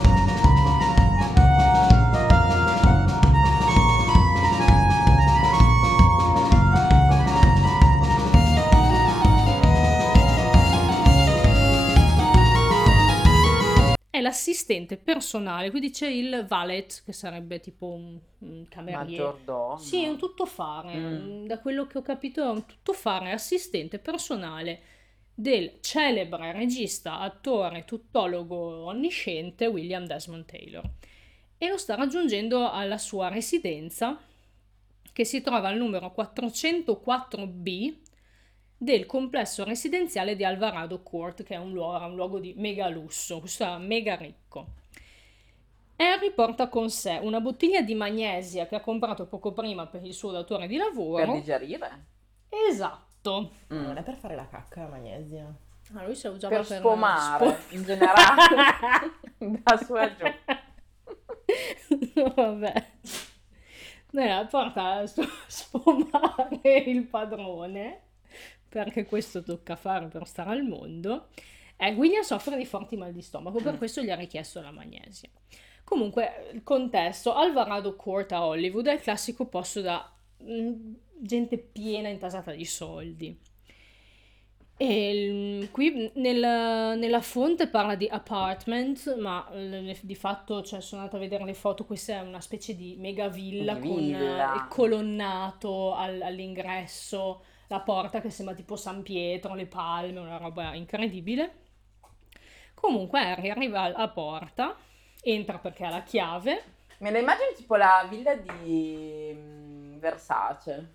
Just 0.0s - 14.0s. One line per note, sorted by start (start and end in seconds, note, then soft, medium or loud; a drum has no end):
0.04 0.28 F#1 loud
0.04 0.24 A#5 medium
0.04 kick loud
0.16 snare soft
0.26 0.41 A#3 medium
0.26 0.41 C#4 medium
0.26 0.42 F#4 medium
0.26 0.42 A#4 medium
0.26 0.43 A#5 medium
0.26 snare soft
0.36 snare soft
0.44 0.76 C#2 medium
0.44 0.82 B5 medium
0.44 kick loud
0.56 snare soft
0.64 0.78 A#3 medium
0.64 0.79 C#4 medium
0.64 0.79 F#4 medium
0.64 0.79 A#4 medium
0.64 snare soft
0.80 0.95 A#3 medium
0.80 0.95 C#4 medium
0.80 0.96 F#4 medium
0.80 0.96 A#4 medium
0.80 1.20 A#5 medium
0.80 snare soft
0.97 1.21 F#1 medium
0.97 kick loud
1.17 1.34 A#3 medium
1.17 1.34 C#4 medium
1.17 1.35 F#4 medium
1.17 1.26 G#5 medium
1.17 snare soft
1.22 1.35 A#4 medium
1.36 1.70 C#2 medium
1.36 1.92 F#5 medium
1.36 kick loud
1.57 1.71 A#3 medium
1.57 1.71 C#4 medium
1.57 1.71 F#4 medium
1.57 1.72 A#4 medium
1.57 snare soft
1.74 1.88 A#3 medium
1.74 1.88 C#4 medium
1.74 1.89 F#4 medium
1.74 1.89 A#4 medium
1.74 snare soft
1.82 snare soft
1.90 2.14 A#1 loud
1.90 2.14 F5 medium
1.90 kick loud
2.13 2.27 A#3 medium
2.13 2.27 C#4 medium
2.13 2.28 F4 medium
2.13 2.28 A#4 medium
2.13 2.32 D#5 medium
2.13 snare soft
2.29 2.62 F2 medium
2.29 2.85 F5 medium
2.29 kick loud
2.49 2.64 A#3 medium
2.49 2.64 C#4 medium
2.49 2.64 F4 medium
2.49 2.65 A#4 medium
2.49 snare soft
2.66 2.80 A#3 medium
2.66 2.80 C#4 medium
2.66 2.81 F4 medium
2.66 2.81 A#4 medium
2.66 snare soft
2.75 snare soft
2.84 3.07 F#1 loud
2.84 3.05 F#5 medium
2.84 kick loud
3.05 3.19 A#3 medium
3.05 3.20 C#4 medium
3.05 3.20 F#4 medium
3.05 3.21 A#4 medium
3.05 snare soft
3.22 3.55 C#2 loud
3.22 kick loud
3.33 3.49 A#5 loud
3.42 3.56 A#3 medium
3.42 3.56 C#4 medium
3.42 3.57 F#4 medium
3.42 3.57 A#4 medium
3.42 snare soft
3.51 3.68 A#5 loud
3.60 3.73 A#3 medium
3.60 3.74 C#4 medium
3.60 3.74 F#4 medium
3.60 3.74 A#4 medium
3.60 snare soft
3.68 4.08 C#6 loud
3.68 snare soft
3.76 4.00 A#1 loud
3.76 kick medium
3.88 snare soft
3.97 4.12 A#3 medium
3.97 4.12 C#4 medium
3.97 4.13 F4 medium
3.97 4.13 A#4 medium
3.97 snare soft
4.06 4.45 B5 loud
4.06 snare soft
4.15 4.47 F2 medium
4.15 kick medium
4.34 4.48 A#3 medium
4.34 4.49 C#4 medium
4.34 4.49 F4 medium
4.34 4.49 A#4 medium
4.34 snare soft
4.43 4.59 A#5 loud
4.43 snare soft
4.51 4.65 A#3 medium
4.51 4.65 C#4 medium
4.51 4.66 F4 medium
4.51 4.66 A#4 medium
4.51 snare soft
4.59 5.19 G#5 loud
4.59 snare soft
4.68 4.91 F#1 loud
4.68 kick loud
4.89 5.04 A#3 medium
4.89 5.04 C#4 medium
4.89 5.05 F#4 medium
4.89 5.05 A#4 medium
4.89 snare soft
5.07 5.39 C#2 medium
5.07 kick loud
5.18 5.36 A#5 loud
5.27 5.41 A#3 medium
5.27 5.41 C#4 medium
5.27 5.41 F#4 medium
5.27 5.42 A#4 medium
5.27 snare soft
5.35 5.53 B5 loud
5.42 5.56 A#3 medium
5.42 5.57 C#4 medium
5.42 5.57 F#4 medium
5.42 5.58 A#4 medium
5.42 snare soft
5.53 6.07 C#6 loud
5.53 snare soft
5.60 5.84 A#1 loud
5.60 kick medium
5.81 5.96 A#3 medium
5.81 5.96 C#4 medium
5.81 5.97 F4 medium
5.81 5.97 A#4 medium
5.81 snare soft
5.99 6.31 F2 medium
5.99 kick medium
6.08 6.26 C#6 medium
6.18 6.32 A#3 medium
6.18 6.32 C#4 medium
6.18 6.32 F4 medium
6.18 6.33 A#4 medium
6.18 snare soft
6.34 6.48 A#3 medium
6.34 6.49 C#4 medium
6.34 6.49 F4 medium
6.34 6.49 A#4 medium
6.34 snare soft
6.44 snare soft
6.50 6.75 F#1 loud
6.50 6.73 F5 medium
6.50 kick loud
6.72 6.87 A#3 medium
6.72 6.88 C#4 medium
6.72 6.88 F#4 medium
6.72 6.88 A#4 medium
6.72 7.11 F#5 medium
6.72 snare soft
6.91 7.23 C#2 loud
6.91 kick medium
7.09 7.23 A#3 medium
7.09 7.24 C#4 medium
7.09 7.24 F#4 medium
7.09 7.24 A#4 medium
7.09 7.21 G#5 medium
7.09 snare soft
7.19 7.26 B5 medium
7.26 7.40 A#3 medium
7.26 7.40 C#4 medium
7.26 7.40 F#4 medium
7.26 7.41 A#4 medium
7.26 7.66 A#5 medium
7.26 snare soft
7.35 snare soft
7.43 7.66 F#1 loud
7.43 kick loud
7.55 snare soft
7.63 7.78 A#3 medium
7.63 7.78 C#4 medium
7.63 7.79 F#4 medium
7.63 7.79 A#4 medium
7.63 7.82 B5 medium
7.63 snare soft
7.80 8.13 C#2 medium
7.80 7.99 A#5 medium
7.80 kick loud
8.01 8.14 A#3 medium
8.01 8.14 C#4 medium
8.01 8.15 F#4 medium
8.01 8.16 A#4 medium
8.01 8.16 A#5 medium
8.01 snare soft
8.09 snare soft
8.17 8.31 A#3 medium
8.17 8.31 C#4 medium
8.17 8.32 F#4 medium
8.17 8.32 A#4 medium
8.17 snare soft
8.25 snare soft
8.32 8.57 D#2 loud
8.32 8.53 A#3 medium
8.32 8.59 F5 medium
8.32 kick medium
8.45 snare soft
8.54 8.69 A#3 medium
8.54 8.72 B3 medium
8.54 8.70 D#4 medium
8.54 8.70 F#4 medium
8.54 8.70 A#4 medium
8.54 8.75 D#5 medium
8.54 snare soft
8.72 9.03 A#1 medium
8.72 8.92 D#4 medium
8.72 8.91 F#5 loud
8.72 kick loud
8.83 snare soft
8.90 9.05 A#3 medium
8.90 9.05 D#4 medium
8.90 9.07 F#4 medium
8.90 9.06 F#4 medium
8.90 9.06 A#4 medium
8.90 9.09 A#5 medium
8.90 snare soft
9.07 9.21 A#3 medium
9.07 9.22 D#4 medium
9.07 9.24 F4 medium
9.07 9.22 F#4 medium
9.07 9.23 A#4 medium
9.07 9.23 G#5 medium
9.07 snare soft
9.21 9.48 G#1 medium
9.21 9.45 D#4 medium
9.21 9.48 F#5 medium
9.21 kick loud
9.37 snare soft
9.46 9.60 B3 medium
9.46 9.63 C#4 medium
9.46 9.61 D#4 medium
9.46 9.61 G#4 medium
9.46 9.61 B4 medium
9.46 9.62 F5 medium
9.46 snare soft
9.62 9.95 D#2 medium
9.62 10.13 B3 medium
9.62 10.16 D#5 medium
9.62 kick loud
9.74 snare soft
9.82 9.96 B3 medium
9.82 9.96 D#4 medium
9.82 9.96 G#4 medium
9.82 9.97 B4 medium
9.82 snare soft
9.99 10.13 B3 medium
9.99 10.13 D#4 medium
9.99 10.13 G#4 medium
9.99 10.14 B4 medium
9.99 snare soft
10.15 10.38 A#1 loud
10.15 10.37 C#4 medium
10.15 10.39 F5 medium
10.15 kick loud
10.27 snare soft
10.36 10.51 A#3 medium
10.36 10.54 B3 medium
10.36 10.51 C#4 medium
10.36 10.51 F4 medium
10.36 10.52 A#4 medium
10.36 10.55 D#5 medium
10.36 snare soft
10.53 10.85 F2 medium
10.53 10.73 C#4 medium
10.53 10.75 F5 loud
10.53 kick medium
10.65 snare soft
10.72 10.87 A#3 medium
10.72 10.87 C#4 medium
10.72 10.89 F4 medium
10.72 10.88 F4 medium
10.72 10.88 A#4 medium
10.72 10.90 G#5 medium
10.72 snare soft
10.88 11.03 A#3 medium
10.88 11.03 C#4 medium
10.88 11.06 D#4 medium
10.88 11.03 F4 medium
10.88 11.04 A#4 medium
10.88 11.04 F#5 medium
10.88 snare soft
11.05 11.29 C#2 loud
11.05 11.25 C#4 medium
11.05 11.29 F5 loud
11.05 kick loud
11.16 snare soft
11.26 11.62 G#3 medium
11.26 11.44 B3 medium
11.26 11.41 C#4 medium
11.26 11.42 F4 medium
11.26 11.42 G#4 medium
11.26 11.47 D#5 medium
11.26 snare soft
11.36 snare soft
11.43 11.75 G#1 medium
11.43 11.96 C#4 medium
11.43 11.99 F5 loud
11.43 kick loud
11.54 snare soft
11.63 11.78 G#3 medium
11.63 11.77 C#4 medium
11.63 11.77 F4 medium
11.63 11.77 G#4 medium
11.72 snare soft
11.79 12.01 G#3 medium
11.79 11.93 C#4 medium
11.79 11.93 F4 medium
11.79 11.94 G#4 medium
11.88 snare soft
11.96 12.19 D#2 medium
11.96 12.14 D#4 medium
11.96 12.20 G#5 medium
11.96 kick loud
12.07 snare soft
12.16 12.31 A#3 medium
12.16 12.34 D#4 medium
12.16 12.31 D#4 medium
12.16 12.31 F#4 medium
12.16 12.32 A#4 medium
12.16 12.39 F#5 medium
12.16 snare soft
12.34 12.66 A#1 medium
12.34 12.54 F#4 medium
12.34 12.57 A#5 loud
12.34 kick loud
12.44 snare soft
12.54 12.67 A#3 medium
12.54 12.67 D#4 medium
12.54 12.67 F#4 medium
12.54 12.70 A#4 medium
12.54 12.68 A#4 medium
12.54 12.73 C#6 medium
12.54 snare soft
12.70 12.83 A#3 medium
12.70 12.84 D#4 medium
12.70 12.84 F#4 medium
12.70 12.86 G#4 medium
12.70 12.84 A#4 medium
12.70 12.90 B5 loud
12.70 snare soft
12.86 13.09 G#1 medium
12.86 13.07 D#4 medium
12.86 13.10 A#5 loud
12.86 kick loud
12.98 snare soft
13.07 13.21 B3 medium
13.07 13.21 D#4 medium
13.07 13.24 F4 medium
13.07 13.21 G#4 medium
13.07 13.22 B4 medium
13.07 13.28 G#5 medium
13.07 snare soft
13.25 13.56 D#2 medium
13.25 13.45 G#4 medium
13.25 13.45 B5 loud
13.25 kick loud
13.35 snare soft
13.43 13.57 B3 medium
13.43 13.57 D#4 medium
13.43 13.57 G#4 medium
13.43 13.60 A#4 medium
13.43 13.57 B4 medium
13.43 13.62 C#6 medium
13.43 snare soft
13.59 13.73 B3 medium
13.59 13.73 D#4 medium
13.59 13.73 G#4 medium
13.59 13.78 G#4 medium
13.59 13.73 B4 medium
13.59 13.80 B5 medium
13.59 snare soft
13.77 13.95 A#1 loud
13.77 13.95 C#4 medium
13.77 13.95 F5 loud
13.77 kick medium
13.86 snare soft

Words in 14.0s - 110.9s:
È l'assistente personale, qui dice il valet, che sarebbe tipo un, un cameriere. Maggiordomo. Sì, è un tuttofare. Mm. Da quello che ho capito è un tuttofare assistente personale del celebre regista, attore, tuttologo onnisciente William Desmond Taylor. E lo sta raggiungendo alla sua residenza, che si trova al numero 404B del complesso residenziale di Alvarado Court, che è un luogo, un luogo di mega lusso, questo era mega ricco. Harry porta con sé una bottiglia di magnesia che ha comprato poco prima per il suo datore di Per lavoro. digerire. Esatto. Mm. Non è per fare la cacca la magnesia. Ah, lui si usava Per per sfumare, spo- in generale. da su a giù. No, vabbè. Eh, porta a sp- sfumare il padrone, perché questo tocca fare per stare al mondo. Eh, William soffre di forti mal di stomaco, per questo gli ha richiesto la magnesia. Comunque, il contesto, Alvarado Court a Hollywood è il classico posto da mm, gente piena intasata di soldi. E mm, qui nel- nella fonte parla di apartment, ma eh, di fatto cioè, sono andata a vedere le foto, questa è una specie di mega villa con villa. eh, il colonnato al- all'ingresso, la porta che sembra tipo San Pietro, le palme, una roba incredibile. Comunque Harry arriva alla porta, entra perché ha la chiave. Me la immagino tipo la villa di mm, Versace.